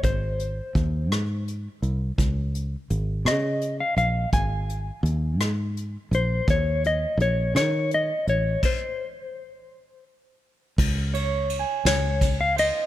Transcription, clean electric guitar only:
\new Staff \with { instrumentName = "Clean electric guitar" } { \time 6/8 \key des \major \tempo 4. = 56 c''2 r4 | r4. ees''8. f''16 f''8 | aes''2 r8 c''8 | des''8 ees''8 des''8 des''8 ees''8 des''8 |
c''2 r4 | r4. des''8. f''16 ees''8 | }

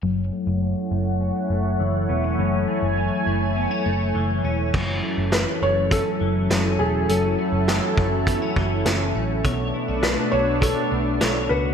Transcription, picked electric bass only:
\new Staff \with { instrumentName = "Picked electric bass" } { \clef bass \time 4/4 \key fis \minor \tempo 4 = 102 fis,,8 r16 fis,,8 r16 fis,,8. r16 fis,,8 fis,,8 e,,8 | fis,,8 r16 fis,,8 r16 fis,,8. r16 fis,,8 fis,,8 e,,8 | fis,,8 r16 fis,,8 r16 fis,,8. r16 fis,,8 fis,,8 e,,8 | fis,,8 r16 fis,,8 r16 fis,,8. r16 fis,,8 fis,,8 a,,8 |
b,,8 r16 b,,8 r16 b,,8. r16 b,,8 b,,8 cis,8 | }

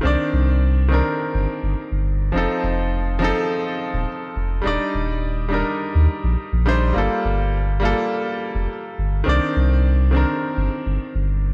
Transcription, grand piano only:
\new Staff \with { instrumentName = "Grand piano" } { \time 4/4 \key c \dorian \tempo 4 = 104 <ees c' d' d''>4. <ees c' d' bes'>2~ <ees c' d' bes'>8 | <f c' ees' a'>4. <f c' ees' a'>2~ <f c' ees' a'>8 | <g d' ees' d''>4. <g d' ees' bes'>2 <g d' ees' c''>8 | <g bes f' a'>4. <g bes f' a'>2~ <g bes f' a'>8 |
<ees c' d' d''>4. <ees c' d' bes'>2~ <ees c' d' bes'>8 | }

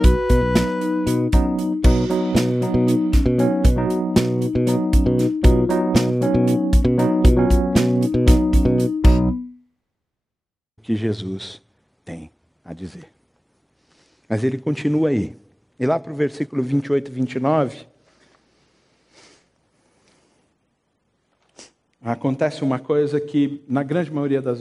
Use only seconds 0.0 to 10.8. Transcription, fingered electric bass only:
\new Staff \with { instrumentName = "Fingered electric bass" } { \clef bass \time 7/8 \key b \lydian \tempo 4 = 117 b,,16 r16 b,16 b,,8 r8. b,8 r4 | b,8 r8 b,8. b,8 r8 b,8 r16 | b,8 r8 b,8. b,8 r8 b,8 r16 | b,8 r8 b,8. b,8 r8 b,8 r16 |
b,8 r8 b,8. b,8 r8 b,8 r16 | b,,8 r2. | }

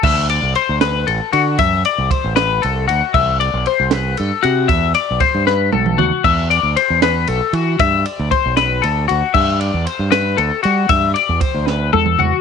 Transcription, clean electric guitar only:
\new Staff \with { instrumentName = "Clean electric guitar" } { \time 6/8 \key d \mixolydian \tempo 4. = 77 e''8 d''8 c''8 b'8 a'8 fis'8 | e''8 d''8 c''8 b'8 a'8 fis'8 | e''8 d''8 c''8 b'8 a'8 fis'8 | e''8 d''8 c''8 b'8 a'8 fis'8 |
e''8 d''8 c''8 b'8 a'8 fis'8 | e''8 d''8 c''8 b'8 a'8 fis'8 | e''8 d''8 c''8 b'8 a'8 fis'8 | e''8 d''8 c''8 b'8 a'8 fis'8 | }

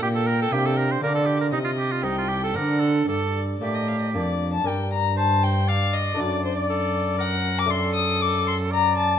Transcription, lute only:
<<
  \new Staff \with { instrumentName = "Lute" } { \time 3/4 \key g \minor \tempo 4 = 118 r4 <bes d'>4 <bes d'>4 | r4 <c' ees'>4 <c' d'>4 | r4 <bes d'>4 <bes d'>4 | <d' bes'>2. |
<a d' d''>2. | <a d' d''>2. | }
  \new Staff \with { instrumentName = "Lute" } { \clef bass \time 3/4 \key g \minor bes,4 c4 d4 | c4 r4 d4 | g,4 a,4 f,4 | g,2. |
fis,2.~ | fis,2. | }
>>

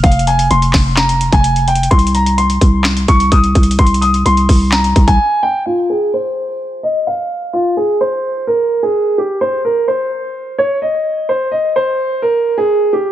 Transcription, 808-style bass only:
\new Staff \with { instrumentName = "808-style bass" } { \clef bass \time 4/4 \key f \minor \tempo 4 = 128 f,,4 f,,8 f,,4~ f,,16 f,,4~ f,,16 | c,4. c,4 c,8 c,8 c,8 | c,4 c,8 c,4 c,8 r4 | r1 |
r1 | r1 | r1 | }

